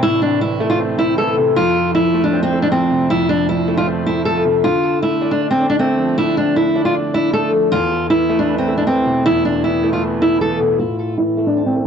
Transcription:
Already playing: A2 C3 E3 A3 C4
0.02 A2 E4
0.22 D4
0.41 E3 E4
0.60 A3
0.70 F4
0.79 C4
0.99 A3 E4
1.18 E3 A4
1.37 C3
1.56 F2 F4
1.95 F3 E4
2.14 A3
2.24 D4
2.33 C4
2.43 C4
2.53 A3
2.62 D4
2.72 F3 C4
2.91 C3
3.10 F2 E4
3.29 D4
3.48 F3 E4
3.68 A3
3.77 F4
3.87 C4
4.06 A3 E4
4.25 F3 A4
4.45 C3
4.64 D3 F4
5.02 A3 E4
5.22 D4
5.31 D4
5.41 D5
5.51 C4
5.60 D4
5.70 D4
5.79 A3 C4
5.99 F3
6.18 D3 E4
6.37 D4
6.56 A3 E4
6.76 D4
6.85 F4
6.95 D5
7.14 D4 E4
7.33 A3 A4
7.52 F3
7.72 E2 F4
8.10 E3 E4
8.29 A3
8.39 D4
8.48 B4
8.58 C4
8.68 A3
8.77 D4
8.87 E3 C4
9.06 B2
9.25 E2 E4
9.45 D4
9.64 E3 E4
9.83 A3
9.93 F4
10.02 B3
10.22 A3 E4
10.41 E3 A4
10.60 B2
10.79 A2 F4
11.18 E3 E4
11.37 A3
11.47 D4
11.57 C4
11.66 C4
11.76 A3

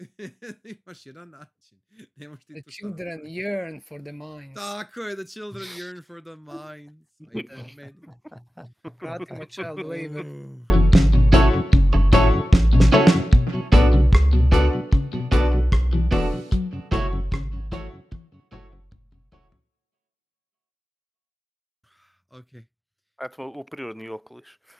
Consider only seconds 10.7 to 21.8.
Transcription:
Already playing: F#1
10.74 F#2 C#3 E3
10.93 G#1 C#3, kick, snare
11.13 F#2 B2 C#3
11.32 B2 F#3 A3 C#4 E4 F#4 A4 C#5, kick, closed hi-hat
11.53 F#2 C#3, muted clean electric guitar stroke
11.73 F#1 C#3, kick
11.93 F#1 F#2 C#3, muted clean electric guitar stroke
12.12 G#1 A2 F#3 A3 C#4 E4 F#4 A4 C#5, kick, closed hi-hat
12.33 F#2 C#3 A4 C#5
12.53 A1, kick, snare
12.73 F#2 B2 C#3
12.80 snare
12.92 C#3 F#3 A3 C#4 E4 F#4 A4 C#5
13.07 snare
13.14 F#2 C#3
13.33 B2, kick
13.53 B2 F#3
13.72 B1 A2 A3 B3 D4 F#4 A4 B4 D5, kick, cross-stick, closed hi-hat
13.93 B2 C#3 F#3
14.13 C#2, kick, cross-stick
14.33 B2 F#3
14.52 C#3 A3 B3 D4 F#4 A4 B4 D5, kick, closed hi-hat
14.73 B2 F#3
14.92 C#3, kick
15.13 B2 F#3
15.32 B1 D3 A3 B3 D4 F#4 A4 B4 D5, kick, closed hi-hat
15.52 B2 F#3 A4 B4, muted clean electric guitar stroke
15.72 B1, kick, cross-stick
15.93 B2 E3 F#3
16.11 E1 E3 A3 B3 D4 F#4 A4 B4 D5, kick, open hi-hat
16.33 B2 F#3
16.52 F#3, kick, hi-hat pedal
16.73 F#2 C#3
16.91 F#1 B2 F#3 A3 E4 F#4 A4 C#5, kick, cross-stick, closed hi-hat
17.13 F#2 C#3
17.32 G#1 C#3, kick, cross-stick
17.53 F#2 C#3
17.72 E3 F#3 A3 E4 F#4 A4 C#5, kick, closed hi-hat
17.93 F#2 C#3
18.12 E3, kick, high tom
18.32 F#2 C#3
18.51 F#1 C#3 F#3 A3 E4 F#4 A4 C#5, mid tom
18.72 F#2 C#3 A4 C#5, muted clean electric guitar stroke
18.92 F#1 A2, kick, mid tom
19.12 F#2 B2 C#3, mid tom
19.32 E1 C#3 F#3 A3 E4 F#4 A4 C#5, floor tom
19.52 F#2 C#3, floor tom

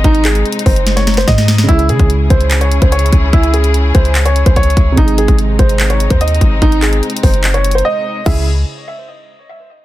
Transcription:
Already playing: C3 G#3 C4 D#4 G#4
0.04 G#1 D#4, kick, closed hi-hat
0.15 closed hi-hat
0.25 G#4, clap, closed hi-hat
0.35 closed hi-hat
0.46 closed hi-hat
0.52 closed hi-hat
0.59 closed hi-hat
0.66 F#1 C5, kick, open hi-hat
0.76 closed hi-hat
0.87 snare, closed hi-hat
0.96 C#5, snare, closed hi-hat
1.07 snare, closed hi-hat
1.14 C5, snare, closed hi-hat
1.21 closed hi-hat
1.28 G#2 D#5, kick, snare, closed hi-hat
1.38 snare
1.48 snare, closed hi-hat
1.58 snare
1.63 C#3 G#3
1.68 C#2 C#3 C#4 E4 G#4, kick, closed hi-hat
1.74 G#4
1.79 closed hi-hat
1.89 C#3 G#4, closed hi-hat
1.99 C#2, kick, closed hi-hat
2.10 closed hi-hat
2.30 C#2 C5, kick, closed hi-hat
2.41 closed hi-hat
2.51 clap, closed hi-hat
2.61 C#5, closed hi-hat
2.72 closed hi-hat
2.82 C#2 C5, kick, closed hi-hat
2.92 C#5, closed hi-hat
2.99 closed hi-hat
3.06 closed hi-hat
3.12 C#2, kick, closed hi-hat
3.33 C#2 E4, kick, closed hi-hat
3.43 closed hi-hat
3.54 G#4, closed hi-hat
3.64 closed hi-hat
3.74 closed hi-hat
3.95 C#2 C5, kick, closed hi-hat
4.05 closed hi-hat
4.15 clap, closed hi-hat
4.26 C#5, closed hi-hat
4.36 closed hi-hat
4.46 C#2 C5, kick, closed hi-hat
4.56 C#5, kick, closed hi-hat
4.63 closed hi-hat
4.70 closed hi-hat
4.77 C#2, kick, closed hi-hat
4.92 C3 G#3
4.97 G#1 G#3 C4 D#4, kick, closed hi-hat
5.03 G#4
5.08 closed hi-hat
5.18 G#4, closed hi-hat
5.28 G#1, kick, closed hi-hat
5.39 closed hi-hat
5.59 G#1 C5, kick, closed hi-hat
5.69 closed hi-hat
5.80 clap, closed hi-hat
5.90 C#5, closed hi-hat
6.00 closed hi-hat
6.10 D#2 C5, kick, closed hi-hat
6.21 D#5, closed hi-hat
6.28 closed hi-hat
6.35 closed hi-hat
6.41 G#1, kick, closed hi-hat
6.62 G#1 D#4, kick, closed hi-hat
6.72 closed hi-hat
6.82 G#4, clap, closed hi-hat
6.93 closed hi-hat
7.03 closed hi-hat
7.10 closed hi-hat
7.17 closed hi-hat
7.23 F#1 C5, kick, open hi-hat
7.34 closed hi-hat
7.44 clap, closed hi-hat
7.54 C#5, closed hi-hat
7.64 closed hi-hat
7.71 C5, closed hi-hat
7.78 closed hi-hat
7.85 D#5
8.26 C#2 C#3 G#3 C#4 E4 G#4 E5, kick, crash

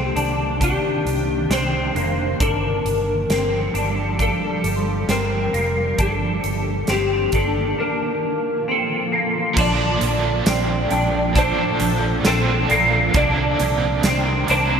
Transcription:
Already playing: C2 C3 D#3 A#3 C4 D4 A4 C5
0.05 G4
0.16 C2 D4 D5, closed hi-hat
0.61 D4 G4, kick, closed hi-hat
1.05 C2, closed hi-hat
1.50 C2 C4 C5, snare, closed hi-hat
1.95 F1 A#3, closed hi-hat
2.39 G1 F3 G3 D4 G4 A#4, kick, closed hi-hat
2.85 G1, closed hi-hat
3.30 G1 C4, snare, closed hi-hat
3.60 A4
3.74 G1 D4, closed hi-hat
4.19 D4 A4 F5, kick, closed hi-hat
4.48 A5
4.64 G1, closed hi-hat
4.76 C6
5.08 G1 C4 A#4, snare, closed hi-hat
5.53 F1 A#3, closed hi-hat
5.97 G1 D#3 A#3 D4 G4 A4, kick, closed hi-hat
6.44 G1, closed hi-hat
6.87 G1 C4, snare, closed hi-hat
6.91 G4
7.32 G1 D4 A4, kick, closed hi-hat
7.77 D3 F3 D4 F4 A#4
8.68 C4 A4
9.12 A#3 A5
9.41 C6
9.54 A#1 A#2 F3 D4 A4 C6, kick, crash
9.60 A3 D4 D5
10.01 A#1, closed hi-hat
10.46 A#1 C4, snare, closed hi-hat, tambourine
10.89 A#1 D4 G5, closed hi-hat
11.33 A#2 F3 A3 D4, kick, closed hi-hat
11.38 D4 C5
11.80 A#1, closed hi-hat
12.23 A#1 A#2 F3 C4, snare, closed hi-hat, tambourine
12.27 A3 D4 A4
12.68 A#1 A#3 D5, closed hi-hat
13.14 C2 C3 D#3 A#3 C4 D4 A#4 D5, kick, closed hi-hat
13.60 C2, closed hi-hat
14.03 C2 C4, snare, closed hi-hat, tambourine
14.47 C2 A#3 D4, closed hi-hat
14.51 D#3 C5

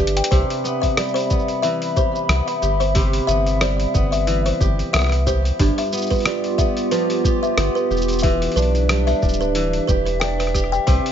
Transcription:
Already playing: E3 G3 D4 G4 E5
0.00 G1 G4
0.07 closed hi-hat
0.17 G5, closed hi-hat
0.24 closed hi-hat
0.31 C2 C3 G4 C5 E5 B5, kick, open hi-hat, shaker
0.50 open hi-hat, shaker
0.64 B3, shaker
0.82 E5, kick, open hi-hat, shaker
0.97 G3, cross-stick, open hi-hat, shaker
1.08 shaker
1.14 C5, open hi-hat, shaker
1.19 shaker
1.23 shaker
1.30 B3, kick, shaker
1.39 shaker
1.48 open hi-hat, shaker
1.62 E3 E5, open hi-hat, shaker
1.82 open hi-hat, shaker
1.96 G4 C5, kick, shaker
2.15 shaker
2.29 C2 B3, cross-stick, open hi-hat, shaker
2.47 E5, open hi-hat, shaker
2.62 G1 G4, shaker
2.80 C5, open hi-hat, shaker
2.95 C3 G4, kick, open hi-hat, shaker
3.13 open hi-hat, shaker
3.27 G1 B3 E5, shaker
3.46 open hi-hat, shaker
3.61 G3 C5, cross-stick, open hi-hat, shaker
3.80 open hi-hat, shaker
3.94 G1 B3, kick, shaker
4.12 E5, open hi-hat, shaker
4.27 E3, open hi-hat, shaker
4.46 C5, open hi-hat, shaker
4.60 G1 G4, kick, shaker
4.79 open hi-hat, shaker
4.93 C2 B3 E5, cross-stick, open hi-hat, shaker
4.96 cross-stick
4.99 cross-stick
5.02 cross-stick
5.04 cross-stick
5.07 cross-stick
5.10 cross-stick
5.12 cross-stick, open hi-hat, shaker
5.27 G4 C5, kick, shaker
5.45 open hi-hat, shaker
5.59 G1 G2 B3 F4 G4, kick, open hi-hat, shaker
5.78 E5, open hi-hat, shaker
5.81 shaker
5.82 shaker
5.84 shaker
5.87 shaker
5.89 shaker
5.91 B3, shaker
5.93 shaker
5.97 shaker
6.02 shaker
6.10 B4, kick, open hi-hat, shaker
6.15 shaker
6.18 open hi-hat, shaker
6.22 G3, cross-stick, open hi-hat, shaker
6.26 shaker
6.44 open hi-hat, shaker
6.58 B3 E5, kick, shaker
6.77 open hi-hat, shaker
6.91 F3 B4, open hi-hat, shaker
7.10 open hi-hat, shaker
7.25 G4, kick, shaker
7.43 E5, shaker
7.57 G1 B3, cross-stick, open hi-hat, shaker
7.75 B4, shaker
7.90 E1 G4, shaker
7.97 shaker
8.01 shaker
8.08 open hi-hat, shaker
8.12 shaker
8.19 E5, shaker
8.23 E3 D4 G4 E5, kick, open hi-hat
8.42 open hi-hat, shaker
8.52 open hi-hat
8.56 B1 D4 B4, shaker
8.62 open hi-hat
8.75 open hi-hat, shaker
8.89 G3, cross-stick, open hi-hat, shaker
9.07 E5, open hi-hat, shaker
9.22 D1 D4, kick, shaker
9.29 shaker
9.33 shaker
9.41 B4, shaker
9.55 E3, open hi-hat, shaker
9.73 open hi-hat
9.88 E1 G4 B4, kick, shaker
10.06 B4, open hi-hat, shaker
10.20 D4 G5, cross-stick, open hi-hat, shaker
10.39 B4, cross-stick, open hi-hat, shaker
10.47 cross-stick
10.54 G4, kick, cross-stick, shaker
10.64 cross-stick
10.72 G5, shaker
10.87 C2 C3 G4 C5 B5, kick, open hi-hat, shaker
11.06 open hi-hat, shaker

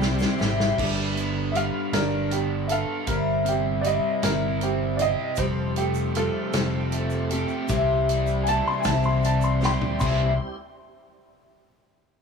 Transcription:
Already playing: C2 C3 G3 C4 E4 G4 C5
0.01 C4, snare, shaker
0.19 C4 E4 C5, snare, shaker
0.24 G3
0.38 G#1 G3 C4 G4, snare, shaker
0.43 E4 C5
0.60 snare
0.78 G1 G3 D4 A4 B4, kick, crash
1.16 B3, closed hi-hat
1.52 G3 E5, closed hi-hat
1.56 D4 A4 B4 F5
1.93 G1 G3 D4 A#4, snare, closed hi-hat
2.31 B3 G4, closed hi-hat
2.67 B4 E5, closed hi-hat
2.71 D4 A4 F5
3.07 G1 G3 C4 E4 A#4 C5, kick, closed hi-hat
3.45 C4 G4, closed hi-hat
3.81 G3 C4 D5, closed hi-hat
3.85 E4 C5 D#5
4.22 G1 G3 C4 E4 A#4 C5, snare, closed hi-hat
4.61 C4 G4, closed hi-hat
4.97 E4 G4 C5 D5, closed hi-hat
5.02 C4 D#5
5.36 F1 F3 G3 A3 C4 F4 G4 A4 C5, kick, closed hi-hat, shaker
5.76 A3 G4, closed hi-hat
5.95 shaker
6.15 F3 G3 C4 F4 G4 A4, closed hi-hat
6.53 F1 F3 G3 C4 G4 A4, snare, closed hi-hat, shaker
6.92 A3, closed hi-hat, shaker
7.10 shaker
7.30 C4 G4 A4, closed hi-hat
7.48 shaker
7.68 C2 C3 E3 G3 C4 E4 G4 C5, kick, closed hi-hat, shaker
8.09 G3, closed hi-hat
8.27 shaker
8.44 E3 G3 C4 G#5, closed hi-hat
8.48 E4 C5 A5
8.68 C6
8.80 G#5, shaker
8.85 C2 C3 E3 G3 C4 E4 C5 A5, kick, snare, closed hi-hat
9.03 C6, shaker
9.23 G3 A5, closed hi-hat, shaker
9.41 C6, shaker
9.61 G3 C4 E4 G4 C5, snare, shaker
9.65 G5 C6
9.81 floor tom
10.00 C2 C3 E3 G3 C4 E4 C5 C6, kick, crash, shaker
10.04 G3 C4 E4 G4

